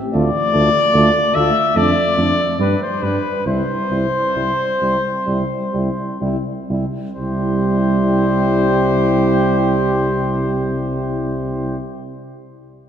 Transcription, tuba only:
0.14 D2
0.54 D2
0.94 D2
1.36 D2
1.76 F2
2.17 F2
2.59 G2
3.03 G2
3.46 C2
3.91 C2
4.36 C2
4.81 C2
5.28 C2
5.75 C2
6.22 C2
6.70 C2
7.19 C2

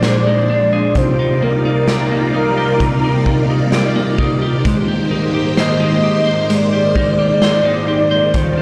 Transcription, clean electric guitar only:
Already playing: A#2 G#3 D4
0.04 G#4
0.27 G#3
0.50 D4
0.73 G#4
0.96 C3
1.19 D#4
1.42 A#3
1.65 D#4
1.88 G4
2.11 A#3
2.34 D#4
2.58 G4
2.81 C3
3.04 D#4
3.27 A#3
3.50 D#4
3.73 G4
3.96 A#3
4.19 D#4
4.42 G4
4.65 G#3
4.88 G4
5.11 D#4
5.34 G4
5.57 C5
5.80 D#4
6.03 G4
6.27 C5
6.50 G#3
6.73 G4
6.96 D#4
7.19 G4
7.42 C5
7.65 D#4
7.88 G4
8.11 C5
8.34 D#3
8.58 D4

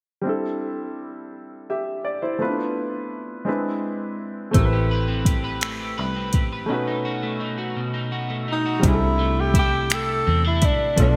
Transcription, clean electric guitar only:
4.55 A3
4.73 G4
4.91 B4
5.08 C4
5.27 G4
5.44 B4
5.62 A3
5.80 G4
5.98 B4
6.16 C4
6.35 G4
6.52 B4
6.70 B2
6.87 D#4
7.05 F#4
7.23 A3
7.40 D#4
7.58 F#4
7.76 B2
7.94 D#4
8.12 F#4
8.30 A3
8.48 D#4
8.66 F#4
8.83 C3
9.19 A3
9.55 E4
9.90 A3
10.27 C4
10.45 D4
10.62 E4
10.97 B2

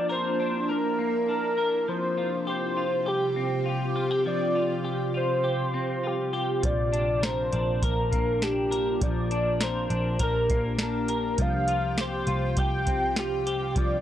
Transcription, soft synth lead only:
0.11 C5
0.71 A#4
1.30 A#4
1.89 C5
2.49 C5
3.08 G4
3.68 G4
4.27 D5
5.17 C5
6.07 G4
6.65 D5
7.25 C5
7.84 A#4
8.43 G4
9.02 D5
9.63 C5
10.23 A#4
10.82 A#4
11.41 F5
12.01 C5
12.59 G5
13.19 G4
13.78 D5

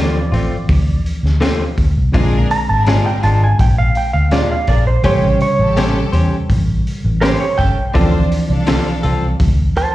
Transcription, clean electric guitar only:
Already playing: D3 A3 C4 F4
0.32 A3 C4 F4
1.41 D3 A3 C4 F4
2.14 A#2 G#3 D4 F4
2.87 A#2 G#3 D4 F4
3.23 G#3 D4 F4
4.32 A#2 G#3 D4 F4
5.04 A3 C#4 G4 C5
5.77 A3 C#4 G4 C5
6.12 C#4 G4 C5
7.22 A3 C#4 G4 C5
7.94 D3 C4 F4 A4
8.67 D3 C4 F4 A4
9.03 C4 F4 A4

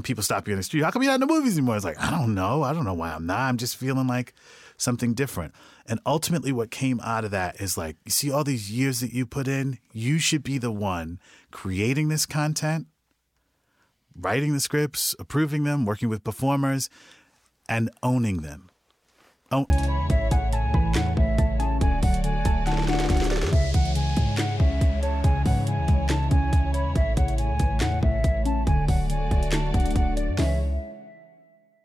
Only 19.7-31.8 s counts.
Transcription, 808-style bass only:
Already playing: C#2
20.00 E2
20.10 A1
20.31 A1
20.64 C#2
20.74 A1
20.96 E2
21.17 A1
21.38 A1
21.81 D1
22.03 D1
22.35 E1
22.45 D1
23.10 D1
23.43 F#2
23.53 C#2
23.74 C#2
24.17 G#2
24.60 C#2
24.81 C#2
25.24 C#2
25.46 G#2
25.78 D2
25.88 C#2
26.31 C#2
26.53 C#2
26.85 E2
26.96 A1
27.17 A1
27.50 C#2
27.60 A1
27.81 E2
28.03 A1
28.24 A1
28.67 D1
28.89 D1
29.21 E1
29.31 D1
29.74 D1
29.96 D1
30.28 F#2
30.38 C#2

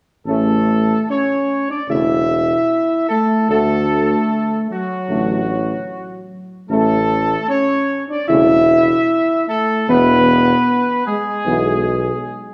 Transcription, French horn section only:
0.27 A3
1.09 C#4
1.70 D4
1.89 E4
3.10 A3
3.50 A3
4.70 F#3
6.69 A3
7.49 C#4
8.09 D4
8.28 E4
9.48 A3
9.88 B3
11.07 G#3

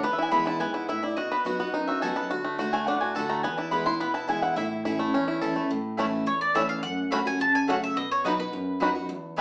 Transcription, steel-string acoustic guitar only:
0.03 E2
0.31 E3 G#3 B3 E4
0.60 G#2
0.89 A2
1.17 B2
1.45 F#3 B3 D#4 F#4
1.59 D#4 F#4
1.74 F#2
2.03 F#3 B3 D#4 F#4
2.31 D3
2.58 D3 A3 D4 F#4
2.88 A2
3.16 D3 A3 D4 F#4
3.44 E2
3.72 E3 G#3 B3 E4
3.85 B3 E4
4.01 B2
4.27 E3 G#3 B3 E4
4.56 A2
4.85 E3 A3 C#4 E4
5.00 C#4 E4
5.14 E2
5.41 E3 A3 C#4 E4
5.56 C#4 E4
5.70 A2
5.98 E3 A3 C#4 E4
6.26 E2
6.54 E3 A3 C#4 E4
6.84 F#2
7.11 F#3 A3 C#4 F#4
7.25 C#4 F#4
7.40 C#3
7.67 F#3 A3 C#4 F#4
7.97 B2
8.25 F#3 B3 D#4 F#4
8.38 D#4 F#4
8.53 F#2
8.80 F#3 B3 D#4 F#4
8.95 D#4 F#4
9.09 E2
9.36 E3 G#3

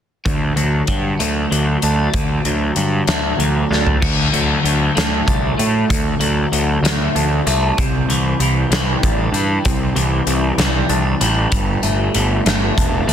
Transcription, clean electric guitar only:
0.25 D3
0.56 F#3
0.88 F#3
1.19 A3
1.51 F#3
1.83 D4
2.14 D3
2.45 F#3
2.77 F#3
3.08 A3
3.40 F#3
3.71 D4
4.02 D3
4.32 F#3
4.63 F#3
4.95 A3
5.27 D4
5.57 A3
5.90 D3
6.20 F#3
6.53 F#3
6.84 A3
7.15 D4
7.47 A3
7.79 C3
8.10 E3
8.42 E3
8.72 G3
9.04 D4
9.35 G3
9.66 C3
9.96 E3
10.27 E3
10.59 G3
10.90 D4
11.21 G3
11.51 G3
11.83 A3
12.15 G3
12.46 A3
12.78 D4
13.08 A3

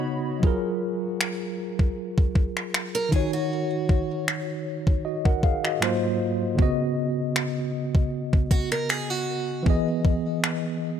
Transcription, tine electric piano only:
Already playing: C#3 B3 D#4 F#4
0.40 F#3 F4
0.44 G#4 A#4
3.09 D#3 D#4
3.13 F4 C#5
3.20 F#4
5.05 F#4 D#5
5.25 A#4 F#5
5.43 G#4 F5
5.64 F#4 D#5
5.80 G#2 F#3 A#3 F4 C5
6.55 C#3 B3
6.60 F#4 D#5
9.63 E3 B3
9.68 G#4 D#5

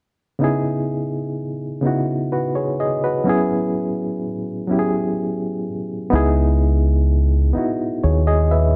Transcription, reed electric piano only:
0.39 C#3 B3 D#4 E4
0.44 G#4
1.81 C#3 B3 D#4
1.85 E4 F#4
2.32 F#4 B4
2.55 G#4 C#5
2.80 G#4 D#5
3.04 F#4 B4
3.24 F#3 B3 C#4 E4
3.29 G#4
4.68 F#3 B3 C#4 E4
4.72 G4
4.79 G#4
6.10 B3 D#4 E4
6.15 G#4
7.53 B3 D#4 E4
7.58 F#4
8.04 G#4 C#5
8.27 G#4 D#5
8.51 B4 E5

